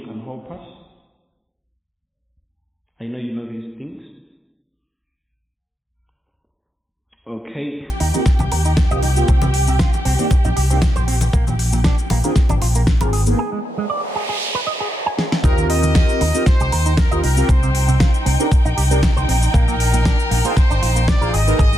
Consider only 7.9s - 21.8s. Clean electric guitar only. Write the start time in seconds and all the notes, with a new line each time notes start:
8.00 D#4
8.14 D#4
8.40 G4
8.52 A#4
8.65 D#4
8.91 D#5
9.03 D#4
9.29 C4
9.42 C3
9.68 C3
9.80 F4
10.05 C4
10.19 C4
10.45 D#4
10.56 G4
10.70 C4
10.96 C5
11.08 C4
11.33 A#3
11.47 A#2
11.73 A#2
11.85 D4
12.11 A#3
12.24 A#3
12.50 D4
12.62 F4
12.75 A#3
13.01 A#4
13.13 G#4
13.38 G#4
13.52 G#3
13.78 G#3
13.90 D5
14.15 G#4
14.29 G#4
14.55 B4
14.67 D#5
14.80 G#4
15.06 G#5
15.18 G#4
15.44 D#4
15.58 D#3
15.83 D#3
15.95 G4
16.21 D#4
16.35 D#4
16.61 G4
16.72 A#4
16.86 D#4
17.11 D#5
17.23 D#4
17.49 C4
17.63 C3
17.88 C3
18.00 F4
18.26 C4
18.40 C4
18.65 D#4
18.77 G4
18.91 C4
19.16 C5
19.28 C4
19.54 A#3
19.68 A#2
19.93 A#2
20.05 D4
20.31 A#3
20.44 A#3
20.70 D4
20.82 F4
20.96 A#3
21.21 A#4
21.33 G#4
21.59 G#4
21.73 G#3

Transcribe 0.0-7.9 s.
can help us. I know you know these things. Okay,